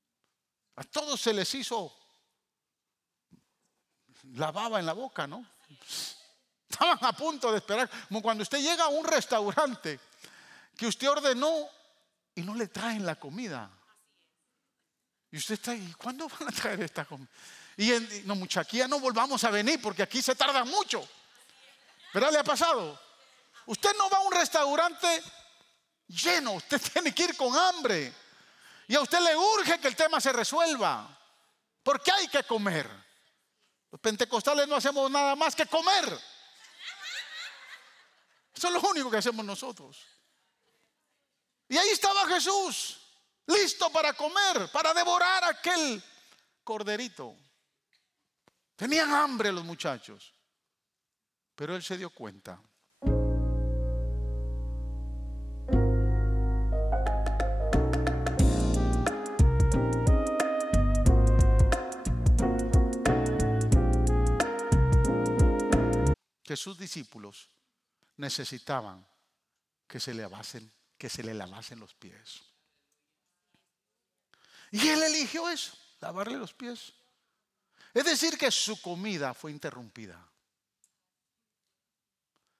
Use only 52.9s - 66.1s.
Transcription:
53.02 55.67 C#4 medium
53.02 55.68 D#4 medium
53.06 55.69 A#1 medium
53.06 55.69 G#4 medium
53.06 55.70 C5 medium
55.68 57.66 C4 medium
55.68 57.67 F4 medium
55.73 57.68 G#1 medium
55.73 57.69 F#4 medium
55.73 56.71 A#4 medium
56.72 56.92 A#4 soft
56.72 56.91 D#5 medium
56.92 57.05 C5 medium
56.92 57.05 F#5 medium
57.06 57.38 D#5 medium
57.06 57.37 G#5 medium
57.06 snare medium
57.26 snare soft
57.39 57.59 C5 soft
57.39 57.58 F5 medium
57.39 snare medium
57.60 57.92 A#4 soft
57.60 57.91 D#5 medium
57.71 58.36 B1 medium
57.71 58.37 C#4 medium
57.71 58.39 D#4 medium
57.71 58.40 F#4 medium
57.71 snare medium
57.75 58.40 A4 medium
57.93 snare medium
58.07 snare medium
58.26 snare medium
58.37 58.98 A#1 loud
58.37 59.31 G#3 medium
58.37 59.29 C4 medium
58.37 59.30 C#4 medium
58.37 59.31 D#4 medium
58.37 kick medium
58.37 closed hi-hat medium
58.37 crash medium
58.42 58.71 F4 medium
58.60 closed hi-hat soft
58.74 59.10 G4 medium
58.74 closed hi-hat medium
58.93 closed hi-hat soft
59.07 59.43 G#4 medium
59.07 snare loud
59.07 closed hi-hat medium
59.26 closed hi-hat soft
59.39 59.69 C2 medium
59.39 60.09 A#4 medium
59.39 kick medium
59.39 closed hi-hat medium
59.60 kick medium
59.60 closed hi-hat soft
59.71 60.03 A#1 medium
59.71 59.96 C4 medium
59.71 59.97 C#4 medium
59.71 59.98 D#4 medium
59.71 59.98 G4 medium
59.71 closed hi-hat medium
59.93 closed hi-hat soft
60.05 60.72 C4 medium
60.05 60.73 C#4 medium
60.05 60.74 D#4 medium
60.05 60.74 G#4 medium
60.05 61.06 D#5 medium
60.05 kick medium
60.05 closed hi-hat medium
60.27 closed hi-hat medium
60.40 snare medium
60.40 closed hi-hat medium
60.60 closed hi-hat soft
60.73 61.02 G1 medium
60.73 closed hi-hat medium
60.95 closed hi-hat medium
61.05 61.65 G#1 loud
61.05 61.97 A#3 medium
61.05 61.97 C4 medium
61.05 61.98 F4 medium
61.05 61.99 F#4 medium
61.05 62.02 C5 medium
61.05 kick loud
61.05 closed hi-hat medium
61.27 closed hi-hat soft
61.39 kick medium
61.39 closed hi-hat medium
61.59 kick medium
61.59 closed hi-hat soft
61.72 snare loud
61.72 closed hi-hat medium
61.92 closed hi-hat medium
62.05 62.35 A#1 medium
62.05 closed hi-hat medium
62.26 kick medium
62.26 closed hi-hat soft
62.38 62.69 G#1 medium
62.38 62.63 A#3 medium
62.38 62.64 C4 medium
62.38 62.65 F4 medium
62.38 62.65 F#4 medium
62.38 closed hi-hat medium
62.59 closed hi-hat soft
62.71 63.05 A#3 medium
62.71 63.06 C4 medium
62.71 63.06 F4 medium
62.71 kick medium
62.71 closed hi-hat medium
62.75 63.07 F#4 medium
62.93 closed hi-hat medium
63.05 63.35 B1 medium
63.05 63.61 A3 loud
63.05 63.62 C#4 medium
63.05 63.63 D#4 medium
63.05 63.63 F#4 loud
63.05 snare loud
63.05 closed hi-hat medium
63.26 closed hi-hat medium
63.39 63.69 A1 medium
63.39 closed hi-hat medium
63.61 closed hi-hat medium
63.71 64.31 A#1 medium
63.71 64.63 G#3 medium
63.71 64.64 C4 medium
63.71 64.64 D4 medium
63.71 64.65 F4 medium
63.71 kick medium
63.71 closed hi-hat medium
63.75 64.05 G4 medium
63.93 closed hi-hat soft
64.07 64.43 G#4 medium
64.07 closed hi-hat medium
64.27 closed hi-hat soft
64.40 66.14 A#4 loud
64.40 snare loud
64.40 closed hi-hat medium
64.59 closed hi-hat soft
64.72 65.06 C2 medium
64.72 kick medium
64.72 closed hi-hat medium
64.92 kick medium
64.92 closed hi-hat soft
65.04 65.35 A#1 medium
65.04 65.29 G#3 medium
65.04 65.30 C4 medium
65.04 65.31 D4 medium
65.04 65.31 F4 medium
65.04 closed hi-hat medium
65.26 closed hi-hat soft
65.37 65.68 G#3 medium
65.37 65.69 C4 medium
65.37 65.70 D4 medium
65.37 65.73 F4 medium
65.37 kick medium
65.37 closed hi-hat medium
65.60 closed hi-hat medium
65.70 66.06 A#1 medium
65.70 66.14 G#3 medium
65.70 66.14 C4 medium
65.70 66.14 D4 medium
65.70 65.81 E4 medium
65.70 snare loud
65.70 closed hi-hat medium
65.80 66.14 F4 loud
65.93 closed hi-hat medium
66.06 66.14 D2 medium
66.06 closed hi-hat medium

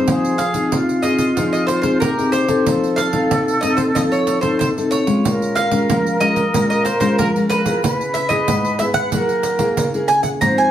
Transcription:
0.00 0.33 C4 medium
0.00 0.34 D#4 medium
0.00 0.34 G#4 medium
0.00 0.41 C5 medium
0.07 0.69 F3 medium
0.07 0.73 G#4 medium
0.07 pandeiro medium
0.24 pandeiro soft
0.38 1.06 F5 medium
0.38 pandeiro medium
0.54 0.98 C4 soft
0.54 0.99 D#4 medium
0.54 0.99 G#4 medium
0.54 pandeiro medium
0.71 1.33 C3 medium
0.71 2.03 F4 medium
0.71 pandeiro medium
0.89 pandeiro soft
1.02 1.23 C4 soft
1.02 1.23 D#4 soft
1.02 1.23 G#4 medium
1.02 1.51 D#5 medium
1.02 pandeiro medium
1.18 pandeiro medium
1.36 1.98 F3 medium
1.36 1.80 C4 medium
1.36 1.80 D#4 soft
1.36 1.81 G#4 medium
1.36 pandeiro medium
1.53 1.66 D#5 medium
1.53 pandeiro soft
1.67 1.80 C5 medium
1.67 pandeiro medium
1.82 2.12 C4 medium
1.82 2.12 D#4 medium
1.82 2.12 G#4 medium
1.82 1.99 C5 medium
1.82 pandeiro medium
2.00 2.63 C3 medium
2.00 2.68 G4 medium
2.00 2.31 A#4 medium
2.00 pandeiro medium
2.18 2.45 C4 medium
2.18 2.45 D#4 medium
2.18 2.46 G#4 medium
2.18 pandeiro soft
2.32 3.00 C5 medium
2.32 pandeiro medium
2.48 3.09 C4 medium
2.48 3.09 D#4 medium
2.48 3.09 A4 medium
2.48 pandeiro medium
2.66 3.28 F3 medium
2.66 4.98 A4 loud
2.66 pandeiro medium
2.84 pandeiro soft
2.96 3.64 F5 medium
2.96 pandeiro medium
3.13 3.57 C4 medium
3.13 3.57 D#4 medium
3.13 3.58 A4 medium
3.13 pandeiro medium
3.31 3.93 C3 medium
3.31 pandeiro medium
3.48 pandeiro soft
3.61 3.90 C4 medium
3.61 3.90 D#4 medium
3.61 3.90 A4 medium
3.61 3.76 D#5 medium
3.61 pandeiro medium
3.77 3.82 C5 medium
3.77 pandeiro medium
3.95 4.57 F3 medium
3.95 4.39 C4 medium
3.95 4.39 D#4 soft
3.95 4.39 A4 medium
3.95 4.00 D#5 medium
3.95 pandeiro medium
4.12 4.41 C#5 medium
4.12 pandeiro soft
4.27 pandeiro medium
4.41 4.71 C4 medium
4.41 4.71 D#4 medium
4.41 4.71 A4 medium
4.41 4.58 C5 medium
4.41 pandeiro medium
4.59 5.22 C3 medium
4.59 4.68 C5 medium
4.59 pandeiro medium
4.77 5.04 C4 medium
4.77 5.05 D#4 medium
4.77 5.05 A4 medium
4.77 pandeiro soft
4.91 5.59 C#5 medium
4.91 pandeiro medium
5.07 5.68 G#3 medium
5.07 5.68 C#4 medium
5.07 5.68 F4 medium
5.07 pandeiro medium
5.25 5.87 A#2 medium
5.25 7.80 A#4 loud
5.25 pandeiro medium
5.42 pandeiro soft
5.55 6.23 F5 medium
5.55 pandeiro medium
5.71 6.16 G#3 medium
5.71 6.16 C#4 medium
5.71 6.16 F4 medium
5.71 pandeiro medium
5.89 6.51 F3 medium
5.89 pandeiro medium
6.06 pandeiro soft
6.20 6.41 G#3 medium
6.20 6.41 C#4 soft
6.20 6.41 F4 medium
6.20 6.69 D#5 medium
6.20 pandeiro medium
6.36 pandeiro soft
6.54 7.16 A#2 medium
6.54 6.85 G#3 medium
6.54 6.85 C#4 soft
6.54 6.85 F4 medium
6.54 pandeiro medium
6.70 6.84 D#5 medium
6.70 pandeiro soft
6.85 6.99 C5 medium
6.85 pandeiro medium
7.00 7.29 G#3 medium
7.00 7.29 C#4 medium
7.00 7.29 F4 medium
7.00 7.17 C5 medium
7.00 pandeiro medium
7.18 7.81 F3 medium
7.18 7.27 A#4 medium
7.18 pandeiro medium
7.36 7.63 G#3 medium
7.36 7.63 C#4 medium
7.36 7.63 F4 medium
7.36 pandeiro soft
7.49 8.11 B4 medium
7.49 pandeiro medium
7.66 8.26 B3 medium
7.66 8.26 E4 medium
7.66 8.26 G#4 medium
7.66 pandeiro medium
7.84 8.45 C#3 medium
7.84 9.09 B4 loud
7.84 pandeiro medium
8.01 pandeiro soft
8.14 8.32 E5 medium
8.14 pandeiro medium
8.29 8.74 B3 medium
8.29 8.75 E4 medium
8.29 8.75 G#4 medium
8.29 8.80 D#5 medium
8.29 pandeiro medium
8.48 9.10 G#2 medium
8.48 pandeiro medium
8.65 pandeiro soft
8.79 9.08 B3 medium
8.79 9.08 E4 medium
8.79 9.08 G#4 medium
8.79 8.84 E5 medium
8.79 pandeiro medium
8.94 10.08 F#5 loud
8.94 pandeiro medium
9.12 9.74 F#3 medium
9.12 9.56 A#3 medium
9.12 9.56 E4 soft
9.12 9.57 G#4 medium
9.12 10.05 A#4 medium
9.12 pandeiro medium
9.29 pandeiro soft
9.43 pandeiro medium
9.59 9.87 A#3 medium
9.59 9.88 E4 medium
9.59 9.88 G#4 medium
9.59 pandeiro medium
9.77 10.39 C#3 medium
9.77 pandeiro medium
9.94 10.37 A#3 medium
9.94 10.37 E4 medium
9.94 10.37 G#4 medium
9.94 pandeiro soft
10.08 10.23 G#5 medium
10.08 pandeiro medium
10.23 10.28 F#5 medium
10.23 pandeiro medium
10.41 10.71 G#2 medium
10.41 10.71 F3 medium
10.41 10.71 C4 medium
10.41 10.71 D#4 medium
10.41 10.71 C5 loud
10.41 10.58 A#5 loud
10.41 pandeiro medium
10.58 10.71 G#5 medium
10.58 pandeiro soft

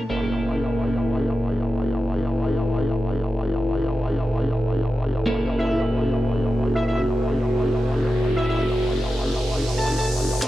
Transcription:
0.10 10.40 F#1 medium
0.10 10.38 A#2 medium
0.10 5.23 A#3 medium
0.10 5.23 C#4 medium
0.10 5.22 E4 medium
0.10 5.23 E4 medium
0.10 10.38 A4 medium
0.10 5.23 A4 medium
5.26 10.39 A#3 medium
5.26 10.39 C#4 medium
5.26 10.39 E4 medium
5.26 10.38 F#4 medium
5.26 10.39 A4 medium
5.26 riser medium
5.59 5.80 E5 medium
6.75 6.83 E5 medium
6.88 7.00 E5 medium
8.36 8.44 E5 medium
8.49 8.62 E5 medium
9.78 9.91 A5 medium
9.98 10.06 A5 medium
10.42 10.47 F#1 medium
10.42 10.47 A#2 medium
10.42 10.47 A3 medium
10.42 10.47 E4 medium
10.42 snare soft
10.42 closed hi-hat medium
10.42 riser medium

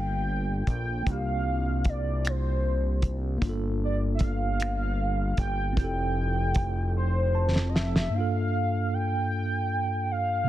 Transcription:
0.00 0.64 G1 loud
0.00 1.00 A#3 medium
0.00 1.02 D4 medium
0.00 1.04 F4 medium
0.00 1.06 A4 medium
0.00 0.69 G5 loud
0.67 1.03 A#1 medium
0.67 1.12 G5 medium
0.67 kick medium
0.67 closed hi-hat soft
1.02 3.36 A#3 medium
1.02 3.38 D4 medium
1.07 3.38 C2 medium
1.07 3.40 F4 medium
1.07 kick loud
1.07 closed hi-hat medium
1.11 3.41 G4 medium
1.11 1.91 F5 loud
1.84 kick medium
1.84 closed hi-hat medium
1.89 2.31 D5 medium
2.25 finger snap loud
2.25 closed hi-hat medium
2.29 3.15 C5 medium
3.02 kick medium
3.02 closed hi-hat medium
3.38 5.71 A#3 medium
3.38 5.73 D4 medium
3.38 kick loud
3.38 closed hi-hat medium
3.42 5.34 G1 loud
3.42 5.75 F4 medium
3.49 5.77 A4 medium
3.84 3.98 D5 medium
4.15 4.25 E5 medium
4.19 kick medium
4.19 closed hi-hat medium
4.24 5.39 F5 loud
4.60 finger snap loud
4.60 closed hi-hat medium
5.37 5.79 G1 medium
5.37 5.75 G5 loud
5.37 kick medium
5.37 closed hi-hat medium
5.73 8.06 C4 medium
5.77 8.09 F1 loud
5.77 8.08 E4 medium
5.77 8.10 G4 medium
5.77 6.91 G5 loud
5.77 kick loud
5.77 closed hi-hat medium
5.84 8.12 A4 medium
6.54 kick medium
6.54 closed hi-hat medium
6.97 7.70 C5 loud
7.35 7.71 A5 medium
7.56 snare medium
7.69 7.78 D#5 medium
7.75 8.11 E5 medium
7.75 8.17 E5 medium
7.75 snare medium
7.96 snare medium
8.10 10.42 G2 medium
8.10 10.44 A#3 medium
8.15 10.45 D4 medium
8.15 10.46 F4 medium
8.15 8.95 F5 loud
8.20 10.48 A4 medium
8.94 10.13 G5 loud
10.11 10.49 F5 loud
10.44 10.49 C3 medium

